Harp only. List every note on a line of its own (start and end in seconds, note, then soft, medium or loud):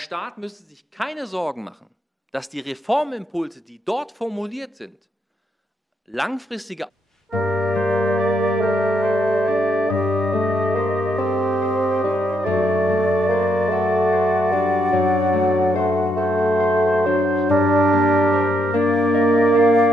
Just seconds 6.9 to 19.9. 7.33 9.89 G2 soft
7.75 11.65 G3 soft
8.20 9.03 D5 soft
8.63 12.50 G4 soft
9.04 9.93 D5 soft
9.48 9.93 D4 soft
9.90 12.49 G2 soft
10.33 12.88 A3 soft
10.76 11.61 C5 soft
11.19 13.71 A4 soft
11.62 13.30 C5 soft
12.05 12.50 D#4 soft
12.46 14.92 F#2 soft
12.89 15.32 A3 soft
13.31 14.11 C5 soft
13.72 16.16 A4 soft
14.13 15.74 C5 soft
14.52 17.05 D4 soft
14.93 17.54 F#2 soft
15.33 17.54 A3 soft
15.76 16.59 C5 soft
16.17 17.54 A4 soft
16.60 17.54 C5 soft
17.06 18.73 D4 soft
17.49 19.92 G2 soft
17.93 19.92 A#3 soft
18.34 19.13 A#4 soft
18.74 19.53 D4 soft
19.14 19.92 A#4 soft
19.55 19.92 D4 soft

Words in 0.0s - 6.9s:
Staat müsste sich keine Sorgen machen, dass die Reformimpulse, die dort formuliert sind, langfristige